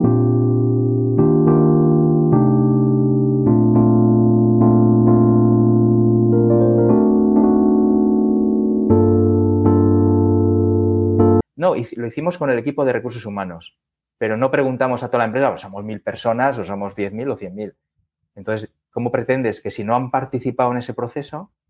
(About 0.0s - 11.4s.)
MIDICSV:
0, 0, Header, 1, 2, 480
1, 0, Start_track
1, 0, Tempo, 571429
1, 34, Time_signature, 4, 2, 24, 8
1, 9582, End_track
2, 0, Start_track
2, 0, Title_t, "Tine electric piano"
2, 0, Program_c, 0, 4
2, 0, Control_c, 0, 64, 127
2, 28, Note_on_c, 0, 46, 86
2, 32, Note_on_c, 0, 60, 73
2, 33, Note_on_c, 0, 62, 74
2, 36, Note_on_c, 0, 65, 71
2, 39, Note_on_c, 0, 67, 96
2, 46, Control_c, 0, 64, 0
2, 210, Control_c, 0, 64, 127
2, 926, Note_off_c, 0, 46, 0
2, 928, Note_off_c, 0, 60, 0
2, 929, Note_off_c, 0, 62, 0
2, 930, Note_off_c, 0, 65, 0
2, 931, Note_off_c, 0, 67, 0
2, 986, Note_on_c, 0, 51, 74
2, 989, Note_on_c, 0, 58, 74
2, 991, Note_on_c, 0, 62, 70
2, 993, Note_on_c, 0, 65, 69
2, 996, Note_on_c, 0, 67, 88
2, 1006, Control_c, 0, 64, 0
2, 1174, Control_c, 0, 64, 127
2, 1214, Note_off_c, 0, 51, 0
2, 1215, Note_off_c, 0, 58, 0
2, 1216, Note_off_c, 0, 62, 0
2, 1217, Note_off_c, 0, 65, 0
2, 1219, Note_off_c, 0, 67, 0
2, 1228, Note_on_c, 0, 51, 88
2, 1232, Note_on_c, 0, 58, 76
2, 1234, Note_on_c, 0, 62, 72
2, 1237, Note_on_c, 0, 65, 79
2, 1239, Note_on_c, 0, 67, 91
2, 1902, Note_off_c, 0, 51, 0
2, 1904, Note_off_c, 0, 58, 0
2, 1905, Note_off_c, 0, 62, 0
2, 1906, Note_off_c, 0, 65, 0
2, 1908, Note_off_c, 0, 67, 0
2, 1947, Note_on_c, 0, 48, 87
2, 1949, Note_on_c, 0, 57, 75
2, 1952, Note_on_c, 0, 62, 79
2, 1954, Note_on_c, 0, 63, 73
2, 1956, Note_on_c, 0, 67, 91
2, 1965, Control_c, 0, 64, 0
2, 2131, Control_c, 0, 64, 127
2, 2845, Note_off_c, 0, 48, 0
2, 2846, Note_off_c, 0, 57, 0
2, 2848, Note_off_c, 0, 62, 0
2, 2849, Note_off_c, 0, 63, 0
2, 2850, Note_off_c, 0, 67, 0
2, 2906, Note_on_c, 0, 46, 79
2, 2908, Note_on_c, 0, 57, 72
2, 2910, Note_on_c, 0, 60, 69
2, 2913, Note_on_c, 0, 62, 75
2, 2914, Note_on_c, 0, 65, 88
2, 2926, Control_c, 0, 64, 0
2, 3099, Control_c, 0, 64, 127
2, 3134, Note_off_c, 0, 46, 0
2, 3135, Note_off_c, 0, 57, 0
2, 3136, Note_off_c, 0, 60, 0
2, 3137, Note_off_c, 0, 62, 0
2, 3138, Note_off_c, 0, 65, 0
2, 3146, Note_on_c, 0, 46, 78
2, 3149, Note_on_c, 0, 57, 69
2, 3150, Note_on_c, 0, 60, 72
2, 3154, Note_on_c, 0, 62, 74
2, 3156, Note_on_c, 0, 65, 87
2, 3821, Note_off_c, 0, 46, 0
2, 3823, Note_off_c, 0, 57, 0
2, 3823, Note_off_c, 0, 60, 0
2, 3825, Note_off_c, 0, 62, 0
2, 3826, Note_off_c, 0, 65, 0
2, 3867, Note_on_c, 0, 46, 85
2, 3868, Note_on_c, 0, 57, 80
2, 3871, Note_on_c, 0, 60, 76
2, 3875, Note_on_c, 0, 62, 75
2, 3876, Note_on_c, 0, 65, 88
2, 3883, Control_c, 0, 64, 0
2, 4020, Control_c, 0, 64, 127
2, 4220, Note_off_c, 0, 46, 0
2, 4221, Note_off_c, 0, 57, 0
2, 4222, Note_off_c, 0, 60, 0
2, 4224, Note_off_c, 0, 62, 0
2, 4225, Note_off_c, 0, 65, 0
2, 4256, Note_on_c, 0, 46, 82
2, 4256, Note_on_c, 0, 57, 74
2, 4259, Note_on_c, 0, 60, 77
2, 4262, Note_on_c, 0, 62, 77
2, 4265, Note_on_c, 0, 65, 95
2, 5109, Note_off_c, 0, 46, 0
2, 5109, Note_off_c, 0, 57, 0
2, 5110, Note_off_c, 0, 60, 0
2, 5112, Note_off_c, 0, 62, 0
2, 5114, Note_off_c, 0, 65, 0
2, 5313, Note_on_c, 0, 70, 66
2, 5318, Note_on_c, 0, 62, 53
2, 5458, Note_off_c, 0, 70, 0
2, 5460, Note_off_c, 0, 62, 0
2, 5460, Note_on_c, 0, 74, 73
2, 5466, Note_on_c, 0, 65, 57
2, 5547, Note_off_c, 0, 74, 0
2, 5550, Note_off_c, 0, 65, 0
2, 5552, Note_on_c, 0, 72, 67
2, 5697, Note_off_c, 0, 72, 0
2, 5697, Note_on_c, 0, 70, 58
2, 5703, Note_on_c, 0, 62, 49
2, 5778, Note_off_c, 0, 62, 0
2, 5784, Note_on_c, 0, 57, 81
2, 5787, Note_on_c, 0, 60, 76
2, 5788, Note_on_c, 0, 62, 82
2, 5792, Note_on_c, 0, 66, 89
2, 5806, Control_c, 0, 64, 0
2, 5929, Note_off_c, 0, 70, 0
2, 5947, Control_c, 0, 64, 127
2, 6138, Note_off_c, 0, 57, 0
2, 6140, Note_off_c, 0, 60, 0
2, 6141, Note_off_c, 0, 62, 0
2, 6143, Note_off_c, 0, 66, 0
2, 6179, Note_on_c, 0, 57, 84
2, 6183, Note_on_c, 0, 60, 75
2, 6186, Note_on_c, 0, 62, 79
2, 6192, Note_on_c, 0, 63, 70
2, 6229, Note_off_c, 0, 63, 0
2, 6245, Note_on_c, 0, 66, 91
2, 7031, Note_off_c, 0, 57, 0
2, 7033, Note_off_c, 0, 60, 0
2, 7034, Note_off_c, 0, 62, 0
2, 7063, Note_off_c, 0, 66, 0
2, 7470, Note_on_c, 0, 43, 85
2, 7473, Note_on_c, 0, 58, 78
2, 7475, Note_on_c, 0, 62, 83
2, 7478, Note_on_c, 0, 65, 74
2, 7480, Note_on_c, 0, 69, 92
2, 7483, Control_c, 0, 64, 0
2, 7617, Control_c, 0, 64, 127
2, 8034, Note_off_c, 0, 43, 0
2, 8035, Note_off_c, 0, 58, 0
2, 8036, Note_off_c, 0, 62, 0
2, 8037, Note_off_c, 0, 65, 0
2, 8039, Note_off_c, 0, 69, 0
2, 8105, Note_on_c, 0, 43, 82
2, 8106, Note_on_c, 0, 58, 70
2, 8110, Note_on_c, 0, 62, 73
2, 8111, Note_on_c, 0, 65, 82
2, 8114, Note_on_c, 0, 69, 93
2, 8953, Note_off_c, 0, 43, 0
2, 8954, Note_off_c, 0, 58, 0
2, 8956, Note_off_c, 0, 62, 0
2, 8957, Note_off_c, 0, 65, 0
2, 8958, Note_off_c, 0, 69, 0
2, 9394, Note_on_c, 0, 43, 77
2, 9397, Note_on_c, 0, 58, 81
2, 9400, Note_on_c, 0, 62, 69
2, 9403, Note_on_c, 0, 65, 79
2, 9405, Note_on_c, 0, 69, 90
2, 9582, Note_off_c, 0, 43, 0
2, 9582, Note_off_c, 0, 58, 0
2, 9582, Note_off_c, 0, 62, 0
2, 9582, Note_off_c, 0, 65, 0
2, 9582, Note_off_c, 0, 69, 0
2, 9582, End_track
0, 0, End_of_file